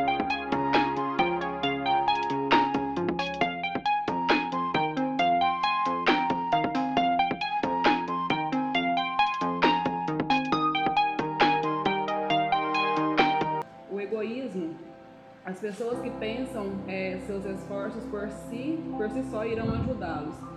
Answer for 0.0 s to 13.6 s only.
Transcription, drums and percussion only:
0.20 kick medium
0.30 closed hi-hat medium
0.52 kick loud
0.52 closed hi-hat medium
0.74 snare loud
0.74 clap loud
0.74 closed hi-hat medium
0.96 closed hi-hat medium
1.19 kick medium
1.19 closed hi-hat medium
1.41 closed hi-hat medium
1.63 closed hi-hat loud
2.08 closed hi-hat medium
2.15 closed hi-hat medium
2.23 closed hi-hat medium
2.30 closed hi-hat medium
2.52 snare loud
2.52 clap loud
2.52 closed hi-hat medium
2.74 kick loud
2.74 closed hi-hat medium
2.96 closed hi-hat medium
3.09 kick medium
3.19 closed hi-hat soft
3.19 open hi-hat medium
3.26 closed hi-hat medium
3.34 closed hi-hat medium
3.41 kick loud
3.41 closed hi-hat loud
3.75 kick medium
3.86 closed hi-hat medium
4.08 kick loud
4.08 closed hi-hat medium
4.30 snare loud
4.30 clap loud
4.30 closed hi-hat medium
4.52 closed hi-hat medium
4.74 kick loud
4.74 closed hi-hat medium
4.97 closed hi-hat medium
5.19 closed hi-hat medium
5.63 closed hi-hat medium
5.85 closed hi-hat medium
6.08 snare loud
6.08 clap loud
6.08 closed hi-hat medium
6.30 kick loud
6.30 closed hi-hat medium
6.52 closed hi-hat medium
6.64 kick loud
6.75 open hi-hat medium
6.97 kick loud
6.97 closed hi-hat loud
7.31 kick medium
7.41 closed hi-hat medium
7.63 kick loud
7.63 closed hi-hat medium
7.85 snare loud
7.85 clap loud
7.85 closed hi-hat medium
8.08 closed hi-hat medium
8.30 kick loud
8.30 closed hi-hat medium
8.53 closed hi-hat medium
8.75 closed hi-hat loud
9.19 closed hi-hat medium
9.26 closed hi-hat medium
9.34 closed hi-hat medium
9.41 closed hi-hat medium
9.63 snare loud
9.63 clap loud
9.63 closed hi-hat medium
9.85 kick loud
9.85 closed hi-hat medium
10.08 closed hi-hat medium
10.20 kick loud
10.30 closed hi-hat soft
10.30 open hi-hat medium
10.38 closed hi-hat medium
10.45 closed hi-hat medium
10.52 kick loud
10.52 closed hi-hat medium
10.86 kick medium
10.97 closed hi-hat medium
11.19 kick loud
11.19 closed hi-hat medium
11.41 snare loud
11.41 clap loud
11.41 closed hi-hat medium
11.63 closed hi-hat medium
11.85 kick medium
11.85 closed hi-hat medium
12.08 closed hi-hat medium
12.30 closed hi-hat loud
12.74 closed hi-hat medium
12.96 closed hi-hat medium
13.19 snare loud
13.19 clap loud
13.19 closed hi-hat medium
13.41 kick loud
13.41 closed hi-hat medium

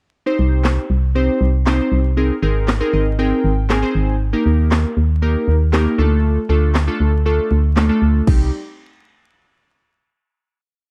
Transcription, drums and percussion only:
0.65 snare medium
0.65 clap loud
1.66 snare medium
1.66 clap loud
2.68 snare medium
2.68 clap loud
3.70 snare medium
3.70 clap loud
4.71 snare medium
4.71 clap loud
5.73 snare medium
5.73 clap loud
6.75 snare medium
6.75 clap loud
7.77 snare medium
7.77 clap loud
8.27 kick loud
8.27 crash medium

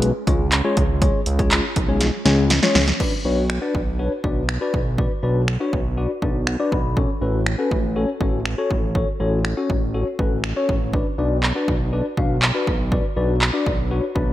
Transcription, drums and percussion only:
0.02 closed hi-hat loud
0.27 kick loud
0.27 closed hi-hat medium
0.52 clap loud
0.52 closed hi-hat loud
0.77 kick loud
0.77 closed hi-hat medium
1.02 kick loud
1.02 closed hi-hat loud
1.26 closed hi-hat medium
1.39 kick loud
1.39 closed hi-hat soft
1.51 clap loud
1.51 closed hi-hat loud
1.76 kick medium
1.76 closed hi-hat medium
2.01 snare medium
2.01 closed hi-hat loud
2.26 snare medium
2.26 closed hi-hat medium
2.50 snare loud
2.50 closed hi-hat loud
2.63 snare medium
2.75 snare loud
2.75 open hi-hat medium
2.88 snare loud
2.88 closed hi-hat medium
3.00 kick loud
3.00 crash medium
3.50 finger snap loud
3.75 kick medium
4.24 kick medium
4.49 finger snap loud
4.74 kick medium
4.98 kick loud
5.48 finger snap loud
5.73 kick medium
6.22 kick medium
6.47 finger snap loud
6.72 kick medium
6.97 kick loud
7.46 finger snap loud
7.71 kick medium
8.21 kick medium
8.46 finger snap loud
8.71 kick medium
8.95 kick loud
9.45 finger snap loud
9.70 kick medium
10.19 kick medium
10.44 finger snap loud
10.69 kick loud
10.94 kick loud
11.43 clap loud
11.68 kick medium
12.17 kick loud
12.42 clap loud
12.67 kick loud
12.92 kick loud
13.41 clap loud
13.66 kick medium
14.16 kick medium

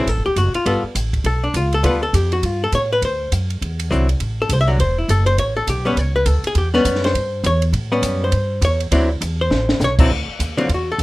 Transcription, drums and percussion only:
0.07 kick soft
0.07 ride medium
0.36 kick soft
0.36 hi-hat pedal medium
0.36 ride medium
0.54 ride soft
0.66 kick soft
0.66 ride medium
0.95 kick soft
0.95 hi-hat pedal medium
0.95 ride medium
1.13 kick soft
1.13 ride soft
1.24 kick soft
1.24 ride medium
1.54 kick soft
1.54 hi-hat pedal medium
1.54 ride medium
1.73 ride soft
1.84 kick soft
1.84 ride medium
2.14 kick soft
2.14 hi-hat pedal medium
2.14 ride medium
2.32 ride soft
2.43 kick soft
2.43 ride medium
2.72 kick soft
2.72 hi-hat pedal medium
2.72 ride medium
3.02 kick soft
3.02 ride medium
3.32 kick soft
3.32 hi-hat pedal medium
3.32 ride medium
3.50 ride soft
3.62 kick soft
3.62 ride medium
3.80 ride medium
3.91 kick soft
3.91 hi-hat pedal medium
4.09 ride medium
4.20 kick soft
4.20 ride medium
4.49 kick soft
4.49 hi-hat pedal medium
4.49 ride medium
4.79 kick soft
4.79 ride medium
5.09 kick soft
5.09 hi-hat pedal medium
5.09 ride medium
5.27 ride medium
5.38 kick soft
5.38 ride medium
5.67 kick soft
5.67 hi-hat pedal medium
5.67 ride medium
5.97 kick soft
5.97 ride medium
6.26 kick soft
6.26 hi-hat pedal medium
6.26 ride medium
6.44 ride medium
6.55 kick soft
6.55 ride medium
6.74 snare soft
6.85 kick soft
6.85 hi-hat pedal medium
6.85 ride medium
6.96 snare soft
7.04 snare soft
7.04 ride soft
7.15 kick soft
7.15 ride medium
7.44 kick soft
7.44 hi-hat pedal medium
7.44 ride medium
7.62 ride medium
7.73 kick soft
7.73 ride medium
8.03 kick soft
8.03 hi-hat pedal medium
8.03 ride medium
8.32 kick soft
8.32 ride medium
8.62 kick soft
8.62 hi-hat pedal medium
8.62 ride medium
8.80 ride medium
8.92 kick soft
8.92 ride medium
9.21 kick soft
9.21 hi-hat pedal medium
9.21 ride medium
9.51 snare medium
9.69 snare medium
9.80 snare medium
9.80 hi-hat pedal medium
9.99 kick medium
9.99 crash medium
10.10 kick soft
10.40 kick soft
10.40 hi-hat pedal medium
10.40 ride medium
10.58 ride soft
10.69 kick soft
10.69 ride medium
10.99 kick soft
10.99 hi-hat pedal medium
10.99 ride medium

